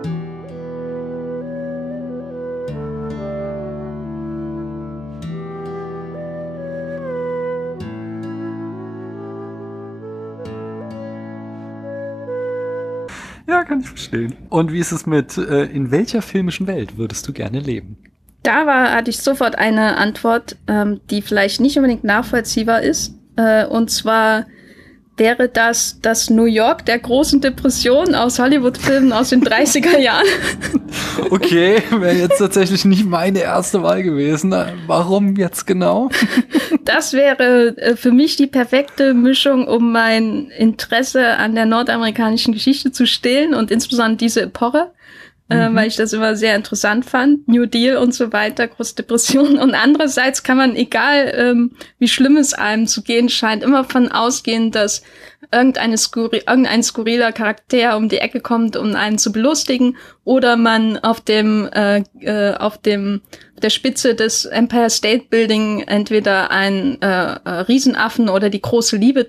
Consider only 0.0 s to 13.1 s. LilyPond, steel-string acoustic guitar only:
\new Staff \with { instrumentName = "Steel-string acoustic guitar" } { \clef bass \time 6/8 \key e \dorian \tempo 4. = 46 e8 b2~ b8 | d,8 d'2~ d'8 | e8 b2~ b8 | a,8 cis'2~ cis'8 |
a,8 cis'2~ cis'8 | }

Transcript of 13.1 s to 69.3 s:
Ja, kann ich verstehen. Und wie ist es mit, äh, in welcher filmischen Welt würdest du gerne leben? Da war, hatte ich sofort eine Antwort, ähm, die vielleicht nicht unbedingt nachvollziehbar ist. Äh, und zwar wäre das das New York der großen Depression aus Hollywood-Filmen aus den 30er Jahren. Okay, wäre jetzt tatsächlich nicht meine erste Wahl gewesen. Warum jetzt genau? Das wäre äh, für mich die perfekte Mischung, um mein Interesse an der nordamerikanischen Geschichte zu stillen und insbesondere diese Epoche. Äh, mhm. weil ich das immer sehr interessant fand. New Deal und so weiter, Großdepression. Und andererseits kann man, egal ähm, wie schlimm es einem zu gehen scheint, immer von ausgehen, dass irgendeine skurri irgendein skurriler Charakter um die Ecke kommt, um einen zu belustigen, oder man auf dem äh, äh, auf dem der Spitze des Empire State Building entweder einen äh, äh, Riesenaffen oder die große Liebe